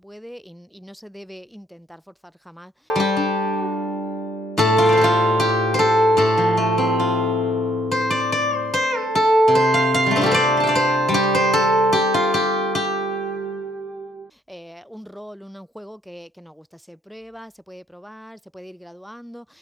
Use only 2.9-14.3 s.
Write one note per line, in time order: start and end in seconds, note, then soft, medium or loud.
2.90 4.59 A4 soft
2.90 4.50 C5 soft
2.90 4.34 D5 soft
2.90 4.12 F5 soft
2.90 3.96 G5 soft
2.90 3.82 A5 soft
2.90 3.67 C6 soft
2.96 5.39 G3 medium
3.00 3.60 G4 medium
3.17 4.80 D4 soft
3.60 3.74 F#4 medium
3.74 4.78 F4 medium
4.58 6.16 A2 medium
4.58 4.97 A4 loud
4.77 5.04 F4 medium
4.77 6.22 A5 soft
4.82 6.53 F5 soft
4.82 6.37 G5 soft
4.89 5.74 C5 medium
4.89 6.73 D5 soft
4.97 5.39 G4 medium
4.97 5.79 A4 medium
5.04 6.99 F4 loud
5.40 7.75 G4 medium
5.74 7.72 C5 medium
5.79 6.17 A4 medium
6.17 8.67 A2 medium
6.17 8.37 A4 medium
6.37 8.05 F3 soft
6.57 8.26 A3 soft
6.78 8.47 C4 soft
7.00 8.68 F4 soft
7.91 8.55 C5 medium
8.10 8.32 D5 medium
8.32 8.55 D5 medium
8.55 8.74 C5 medium
8.74 8.98 C5 medium
8.98 9.15 A4 medium
9.15 10.26 A4 medium
9.48 11.90 C3 medium
9.55 10.31 C5 medium
9.74 9.94 F5 medium
9.94 10.67 F5 loud
10.06 10.27 G3 soft
10.11 13.43 A3 soft
10.16 13.16 C4 medium
10.16 12.96 D4 medium
10.21 12.14 F4 medium
10.21 11.14 G4 medium
10.26 11.53 A4 medium
10.31 10.75 C5 medium
10.31 10.68 D5 loud
10.57 12.05 A5 soft
10.57 11.88 C6 soft
10.63 12.34 F5 medium
10.63 12.19 G5 soft
10.69 12.53 D5 medium
10.75 11.34 C5 medium
11.09 13.55 G3 medium
11.14 11.92 G4 medium
11.35 13.33 C5 medium
11.53 13.73 A4 medium
11.93 12.34 G4 medium
12.14 14.30 F4 medium
12.34 12.75 G4 medium
12.75 14.30 G4 medium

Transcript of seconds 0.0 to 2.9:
puede y, no se debe intentar forzar jamás